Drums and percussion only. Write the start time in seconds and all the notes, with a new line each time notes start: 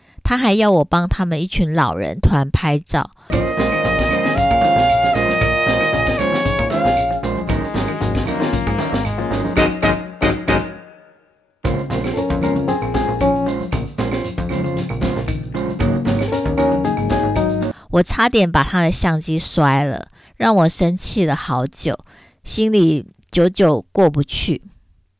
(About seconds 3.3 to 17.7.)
3.32 kick, closed hi-hat, low conga, claves, shekere
3.48 shekere
3.57 snare, closed hi-hat, high conga, shekere
3.72 closed hi-hat, claves, shekere
3.83 closed hi-hat, high conga, shekere
3.97 kick, snare, closed hi-hat, low conga, shekere
4.09 open hi-hat, high conga, low conga, claves, shekere
4.25 snare, closed hi-hat, shekere
4.35 kick, closed hi-hat, high conga, shekere
4.51 kick, closed hi-hat, claves, shekere
4.61 closed hi-hat, high conga, shekere
4.78 snare, shekere
4.90 closed hi-hat, claves, shekere
5.02 snare, shekere
5.15 snare, closed hi-hat, shekere
5.28 snare, high conga, shekere
5.41 kick, closed hi-hat, low conga, claves, shekere
5.56 shekere
5.66 snare, closed hi-hat, high conga, shekere
5.81 snare, closed hi-hat, claves, shekere
5.94 closed hi-hat, shekere
6.07 kick, snare, shekere
6.19 open hi-hat, high conga, low conga, claves, shekere
6.32 snare, high conga, shekere
6.45 kick, closed hi-hat, high conga, shekere
6.59 kick, closed hi-hat, claves, shekere
6.70 snare, closed hi-hat, high conga, shekere
6.85 snare, shekere
6.96 closed hi-hat, claves, shekere
7.11 closed hi-hat, shekere
7.24 closed hi-hat, shekere
7.36 closed hi-hat, high conga, shekere
7.48 kick, closed hi-hat, low conga, claves, shekere
7.64 shekere
7.74 snare, closed hi-hat, high conga, shekere
7.88 closed hi-hat, claves, shekere
8.00 closed hi-hat, high conga, shekere
8.15 kick, snare, closed hi-hat, shekere
8.26 open hi-hat, high conga, low conga, claves, shekere
8.41 snare, closed hi-hat, shekere
8.52 kick, closed hi-hat, high conga, shekere
8.67 kick, closed hi-hat, claves, shekere
8.78 closed hi-hat, high conga, shekere
8.94 snare, shekere
9.05 closed hi-hat, claves, shekere
9.20 shekere
9.31 snare, closed hi-hat, shekere
9.45 high conga, shekere
9.56 kick, snare, high conga, claves, shekere
9.83 kick, snare, high conga, claves, shekere
10.22 kick, snare, high conga, claves, shekere
10.48 kick, snare, high conga, claves, shekere
11.64 kick, snare, closed hi-hat, low conga, claves, shekere
11.78 shekere
11.90 snare, closed hi-hat, high conga, shekere
12.04 snare, closed hi-hat, claves, shekere
12.17 closed hi-hat, high conga, shekere
12.29 kick, low conga, shekere
12.41 closed hi-hat, high conga, low conga, claves, shekere
12.55 closed hi-hat, high conga, shekere
12.68 closed hi-hat, high conga, shekere
12.82 claves, shekere
12.94 kick, snare, closed hi-hat, high conga, shekere
13.09 shekere
13.20 kick, closed hi-hat, claves, shekere
13.35 shekere
13.46 closed hi-hat, shekere
13.60 high conga, shekere
13.72 kick, closed hi-hat, low conga, claves, shekere
13.87 shekere
13.98 snare, closed hi-hat, high conga, shekere
14.11 snare, closed hi-hat, claves, shekere
14.24 closed hi-hat, high conga, shekere
14.38 kick, shekere
14.49 closed hi-hat, high conga, low conga, claves, shekere
14.65 shekere
14.76 snare, closed hi-hat, high conga, shekere
14.89 claves, shekere
15.01 kick, snare, closed hi-hat, high conga, shekere
15.16 snare, closed hi-hat, shekere
15.28 kick, closed hi-hat, claves, shekere
15.43 shekere
15.55 closed hi-hat, shekere
15.66 high conga, shekere
15.79 kick, closed hi-hat, low conga, claves, shekere
15.95 shekere
16.05 snare, closed hi-hat, high conga, shekere
16.19 snare, closed hi-hat, claves, shekere
16.32 snare, closed hi-hat, shekere
16.44 kick, low conga, shekere
16.57 closed hi-hat, high conga, low conga, claves, shekere
16.72 closed hi-hat, high conga, shekere
16.85 closed hi-hat, shekere
16.97 claves, shekere
17.10 kick, snare, closed hi-hat, high conga, shekere
17.24 shekere
17.35 kick, closed hi-hat, claves, shekere
17.49 shekere
17.62 closed hi-hat, shekere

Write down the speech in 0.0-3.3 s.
他还要我帮他们一群老人团拍照，